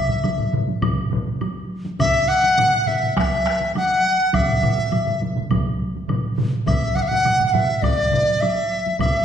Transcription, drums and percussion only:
0.09 taiko low-mid, taiko mid, taiko high
0.24 taiko low-mid, taiko mid, taiko high, high woodblock
0.38 taiko low-mid, taiko mid
0.53 taiko low-mid, taiko mid, taiko high
0.68 taiko high
0.82 taiko, taiko low-mid, taiko mid, taiko high, high woodblock
1.11 taiko low-mid, taiko mid
1.27 taiko high
1.41 taiko high, high woodblock
1.85 taiko high
1.99 taiko, taiko low-mid, taiko mid, taiko high, high woodblock
2.29 high woodblock
2.43 taiko high
2.58 taiko low-mid, taiko mid, taiko high, high woodblock
2.87 taiko low-mid, taiko mid, taiko high
3.02 taiko low-mid, taiko mid
3.17 taiko rim, taiko, taiko high, high woodblock
3.46 taiko rim
3.61 taiko high
3.75 taiko high, high woodblock
4.33 taiko, taiko low-mid, taiko mid, taiko high, high woodblock
4.48 taiko low-mid, taiko mid
4.63 taiko low-mid, taiko mid, high woodblock
4.78 taiko high
4.92 taiko low-mid, taiko mid, taiko high, high woodblock
5.07 taiko low-mid, taiko mid
5.21 taiko low-mid, taiko mid, taiko high
5.36 taiko low-mid, taiko mid, taiko high
5.51 taiko, taiko low-mid, taiko mid, taiko high, high woodblock
5.95 taiko high
6.09 taiko low-mid, taiko mid, taiko high, high woodblock
6.38 taiko low-mid, taiko mid
6.53 taiko high
6.67 taiko, taiko low-mid, taiko mid, taiko high, high woodblock
6.95 taiko low-mid, taiko mid, high woodblock
7.11 taiko low-mid, taiko mid, taiko high
7.25 taiko low-mid, taiko mid, taiko high, high woodblock
7.39 taiko low-mid, taiko mid
7.54 taiko low-mid, taiko mid, taiko high
7.69 taiko high
7.82 taiko, taiko low-mid, taiko mid, taiko high, high woodblock
8.12 taiko low-mid, taiko mid
8.28 taiko high
8.42 taiko high, high woodblock
8.86 taiko high
8.99 taiko, taiko low-mid, taiko mid, taiko high, high woodblock

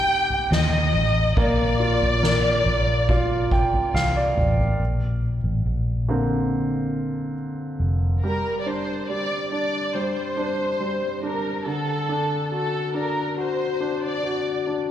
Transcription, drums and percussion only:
0.30 floor tom
0.52 snare
1.37 kick, floor tom
2.02 floor tom
2.23 snare
2.66 floor tom
3.09 kick, floor tom
3.51 kick
3.73 floor tom
3.95 snare
4.37 mid tom
4.59 floor tom

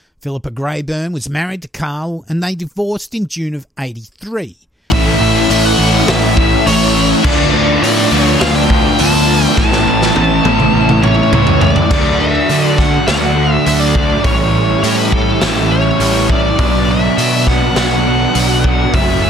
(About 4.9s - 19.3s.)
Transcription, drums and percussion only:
4.91 kick, open hi-hat
5.50 open hi-hat
6.08 snare, open hi-hat
6.37 kick
6.67 open hi-hat
7.24 kick, crash
7.83 open hi-hat
8.41 snare, open hi-hat
8.70 kick
8.99 open hi-hat
9.57 kick, snare
9.73 snare
10.02 snare
10.16 high tom
10.45 high tom
10.60 mid tom
10.89 mid tom
11.03 mid tom
11.33 mid tom
11.47 floor tom
11.61 floor tom
11.76 floor tom
11.91 kick, crash
12.49 open hi-hat
12.78 kick, snare
13.08 snare, open hi-hat
13.66 open hi-hat
13.95 kick
14.24 kick, open hi-hat
14.83 open hi-hat
15.12 kick
15.41 snare, open hi-hat
16.00 open hi-hat
16.29 kick
16.59 kick, open hi-hat
17.18 open hi-hat
17.47 kick, snare
17.76 snare, open hi-hat
18.35 open hi-hat
18.64 kick
18.94 kick, open hi-hat

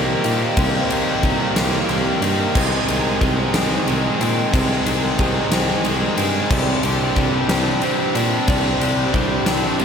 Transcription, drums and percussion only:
0.24 ride
0.57 kick, ride
0.90 ride
1.23 kick, ride
1.56 snare, ride
1.89 ride
2.22 ride
2.55 kick, crash
2.88 ride
3.21 kick, ride
3.54 snare, ride
3.88 ride
4.21 ride
4.54 kick, ride
4.86 ride
5.19 kick, ride
5.52 snare, ride
5.85 ride
6.18 ride
6.50 kick, crash
6.83 ride
7.16 kick, ride
7.49 snare, ride
7.81 ride
8.15 ride
8.48 kick, ride
8.81 ride
9.14 kick, ride
9.46 snare, ride
9.79 ride

